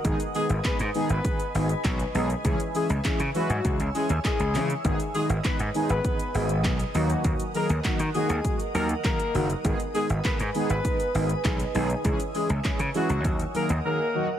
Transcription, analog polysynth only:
\new Staff \with { instrumentName = "Analog polysynth" } { \time 4/4 \key gis \minor \tempo 4 = 100 <dis gis b dis' gis'>8 <dis gis b dis' gis'>8 <dis gis b dis' gis'>8 <dis gis b dis' gis'>8 <dis gis b dis' gis'>8 <dis gis b dis' gis'>8 <dis gis b dis' fis'>8 <dis gis b dis' gis'>8 | <e gis cis' e' gis'>8 <e gis cis' e' gis'>8 <e gis cis' e' gis'>8 <e gis cis' e' b'>8 <e gis cis' e' gis'>8 <e gis cis' e' gis'>8 <e gis cis' e' ais'>8 <e gis cis' e' gis'>8 | <dis gis b dis' gis'>8 <dis gis b dis' fis'>8 <dis gis b dis' b'>8 <dis gis b dis' gis'>8 <dis gis b dis' gis'>8 <dis gis b dis' gis'>8 <dis gis b dis' gis'>8 <dis fis ais dis' fis'>8~ | <dis fis ais dis' fis'>8 <dis fis ais dis' gis'>8 <dis fis ais dis' fis'>8 <dis fis ais dis' fis'>8 <dis fis ais dis' fis'>8 <dis fis ais dis' fis'>8 <dis fis ais dis' gis'>8 <dis fis ais dis' fis'>8 |
<dis gis b dis' gis'>8 <dis gis b dis' gis'>8 <dis gis b dis' ais'>8 <dis gis b dis' gis'>8 <dis gis b dis' ais'>8 <dis gis b dis' gis'>8 <dis gis b dis' gis'>8 <dis gis b dis' gis'>8 | <e gis cis' e' gis'>8 <e gis cis' e' gis'>8 <e gis cis' e' gis'>8 <e gis cis' e' gis'>8 <dis fis ais dis' fis'>8 <dis fis ais dis' gis'>8 <dis fis ais dis' gis'>8 <dis fis ais dis' fis'>8 | }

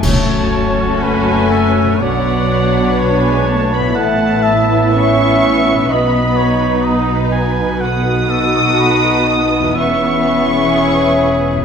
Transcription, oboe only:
\new Staff \with { instrumentName = "Oboe" } { \time 4/4 \key b \dorian \tempo 4 = 62 cis''4 b'8 a'8 d''4 cis''4 | fis''8 e''4. dis''8 cis''8 dis''8 gis''8 | fis''8 a'8 b'8 dis''8 e''8 r8 gis'4 | }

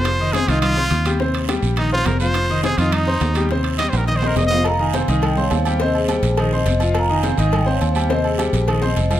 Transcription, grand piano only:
\new Staff \with { instrumentName = "Grand piano" } { \time 4/4 \key f \minor \tempo 4 = 209 <f f' f''>8 <ees ees' ees''>8 <c c' c''>8 <ees ees' ees''>4 <c' c'' c'''>4 <g g' g''>8 | <c c' c''>4 <g g' g''>4 <ees ees' ees''>8 <c' c'' c'''>4 <f f' f''>8~ | <f f' f''>8 <ees ees' ees''>8 <c c' c''>8 <ees ees' ees''>4 <c' c'' c'''>4 <g g' g''>8 | <c c' c''>4 <g g' g''>4 <ees ees' ees''>8 <c' c'' c'''>4 <f f' f''>8 |
r8 <ees ees' ees''>8 <c c' c''>8 <ees ees' ees''>4 <c' c'' c'''>4 <g g' g''>8 | <c c' c''>4 <g g' g''>4 <ees ees' ees''>8 <c' c'' c'''>4 <f f' f''>8~ | <f f' f''>8 <ees ees' ees''>8 <c c' c''>8 <ees ees' ees''>4 <c' c'' c'''>4 <g g' g''>8 | <c c' c''>4 <g g' g''>4 <ees ees' ees''>8 <c' c'' c'''>4 <f f' f''>8 | }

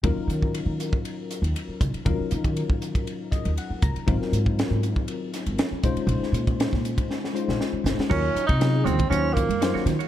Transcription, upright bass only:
\new Staff \with { instrumentName = "Upright bass" } { \clef bass \time 4/4 \key ees \dorian \tempo 4 = 119 ees,16 r16 ees8. ees8 r4 ees,16 r8 des,16 r16 | ees,16 r16 ees8. ees8 r4 ees,16 r8 des,16 r16 | aes,,16 r16 aes,8. aes,8 r4 aes,,16 r8 bes,,16 r16 | bes,,16 r16 bes,8. bes,8 r4 bes,,16 r8 aes,,16 r16 |
ees,8 r16 c8. ees,8 ees,8. ges,8 r16 ees8 | }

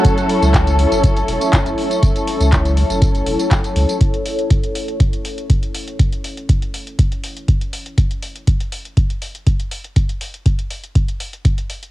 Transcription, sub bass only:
\new Staff \with { instrumentName = "Sub bass" } { \clef bass \time 4/4 \key fis \minor \tempo 4 = 121 fis,,16 r8 cis,4 fis,,8. e,,16 r8 fis,,16 r8 | fis,,16 r8 cis,4 fis,,8. e,,16 r8. cis,16 r16 | r1 | r1 |
r1 | r1 | }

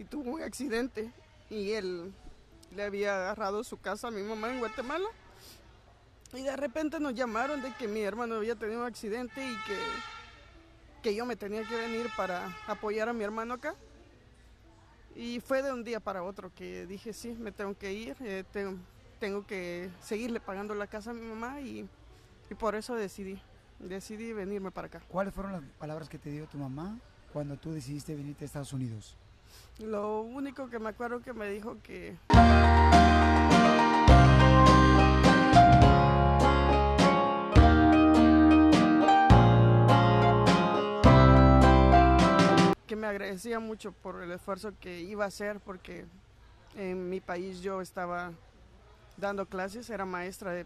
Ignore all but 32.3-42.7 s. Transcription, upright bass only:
\new Staff \with { instrumentName = "Upright bass" } { \clef bass \time 3/4 \key des \lydian \tempo 4 = 103 ees,2 r4 | c,2 r8 bes,,16 c,16 | des,2 r4 | ees,2 r4 |
bes,,2 r4 | c,2 r4 | }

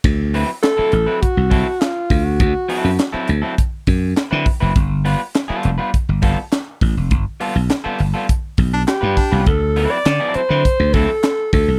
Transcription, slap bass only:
\new Staff \with { instrumentName = "Slap bass" } { \clef bass \time 4/4 \key d \mixolydian \tempo 4 = 102 d,8. r8. a,,16 r8 c,8 r8. d,8 | d,16 r8 fis,16 r8 d,16 r8. fis,8 r16 d16 r16 fis,,16 | g,,8. r8. f,,16 r8 g,,8 r8. a,,16 f,,16 | g,,16 r8 b,,16 r8 g,,16 r8. b,,8 r16 g,16 r16 c,16 |
d,8. r16 d16 r8 d16 r16 d,8 r8. d,16 c,16 | }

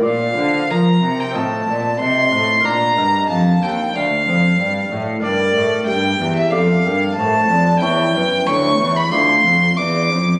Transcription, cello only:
\new Staff \with { instrumentName = "Cello" } { \clef bass \time 4/4 \key bes \major \tempo 4 = 92 bes,8 d8 f8 c8 a,8 bes,8 c8 a,8 | bes,8 g,8 f,8 ees,8 d,8 f,8 g,8 a,8 | \key d \minor g,8 a,8 g,8 e,8 f,8 g,8 a,8 f,8 | e,8 fis,8 d,8 e,8 d,8 f,8 e,8 f,8 | }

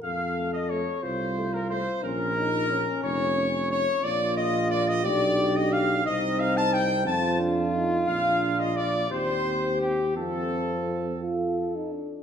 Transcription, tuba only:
\new Staff \with { instrumentName = "Tuba" } { \clef bass \time 6/8 \key bes \minor \tempo 4. = 59 f,4. c,4. | bes,,4. f,,4. | \key bes \major bes,,4. b,,4. | c,4. f,4. |
bes,,4. ees,4. | f,2~ f,8 r8 | }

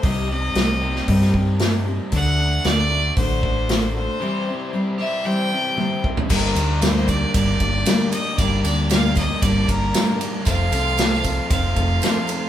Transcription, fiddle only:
\new Staff \with { instrumentName = "Fiddle" } { \time 4/4 \key g \minor \tempo 4 = 115 ees''8 ees''2 r4. | fis''4 d''4 c''4. c''8~ | c''4 r8 e''8 g''4. r8 | bes'4 c''8 d''8 d''4. ees''8 |
d''8 d''8 f''8 ees''8 d''8 bes'4 r8 | f''2 f''2 | }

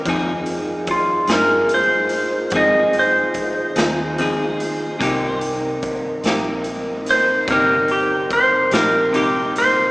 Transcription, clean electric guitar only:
\new Staff \with { instrumentName = "Clean electric guitar" } { \time 12/8 \key c \minor \tempo 4. = 48 <f c' ees' aes'>8 r4 <c' ees' aes'>8 r4 <f c' ees' aes'>8 r4 <c' ees' aes'>8 <f c' ees' aes'>8 r8 | <c bes ees' g'>8 r4 <bes ees' g'>8 r4 <c bes ees' g'>8 r4 <bes ees' g'>8 <c bes ees' g'>8 r8 | }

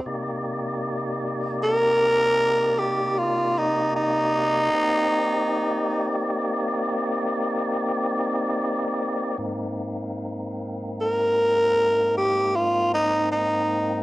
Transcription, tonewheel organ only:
\new Staff \with { instrumentName = "Tonewheel organ" } { \time 12/8 \key c \minor \tempo 4. = 51 <c bes ees' g' d''>1. | <bes c' ees' g' d''>1. | <aes, bes c' ees'>1. | }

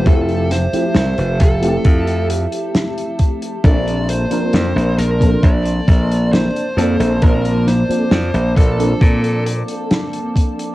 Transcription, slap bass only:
\new Staff \with { instrumentName = "Slap bass" } { \clef bass \time 4/4 \key bes \lydian \tempo 4 = 67 f,,8. r16 c,16 f,,16 f,,8 f,8. r4 r16 | bes,,8. r16 f,16 bes,,16 bes,,8 bes,,8 bes,,8. r16 f,16 bes,,16 | bes,,8. r16 f,16 bes,,16 bes,,8 bes,8. r4 r16 | }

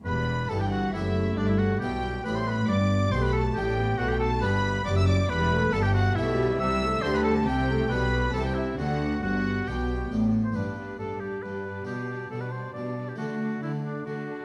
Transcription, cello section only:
\new Staff \with { instrumentName = "Cello section" } { \clef bass \time 3/4 \key g \major \tempo 4 = 137 e,4 g,4 fis,4 | g,4 b,4 a,4 | g,4 b,4 a,4 | b,4 g,4 fis,4 |
e,4 g,4 b,4 | c4 d4 c4 | b,4 c4 d4 | g,4 b,4 a,4 |
g,4 g,4 g,4 | b,4 b,4 b,4 | d4 d4 d4 | }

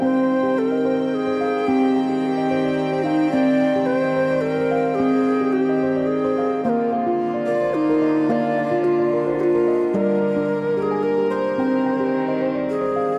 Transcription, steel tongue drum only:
<<
  \new Staff \with { instrumentName = "Steel tongue drum" } { \time 3/4 \key c \minor \tempo 4 = 109 << { <f'' g''>8. r8 ees''8. r8 f''8 | g''8 g''8. ees''8 d''8. f''8 | g''8 g''8. ees''8 d''8. f''8 | g''8. r8 ees''8 d''8. f''8 |
f''8 f''8. d''8 c''8. ees''8 | f''8 f''8. d''8 c''8. ees''8 | d''8 d''8. bes'8 aes''8. c''8 | g''8 g''8. ees''8 d''8. f''8 | } \\ { c'8 r16 g'8 r16 c''8 r16 c''8 r16 | c'8 r16 g'8 r16 c''8 r16 c''8 r16 | c'8 r16 g'8 r16 c''8 r16 c''8 r16 | c'8 r16 g'8 r16 c''8 r16 c''8 r16 |
r8. f'8 r16 bes'8 r16 bes'8 r16 | bes8 r16 f'8 r16 bes'8 r16 bes'8 r16 | r8. d'8 r16 g'8 r16 g'8 r16 | r8. g'8 r16 c''8 r16 c''8 r16 | } >> }
  \new Staff \with { instrumentName = "Steel tongue drum" } { \time 3/4 \key c \minor r2. | r2. | r2. | r2. |
bes2. | r2. | g2. | c'2. | }
>>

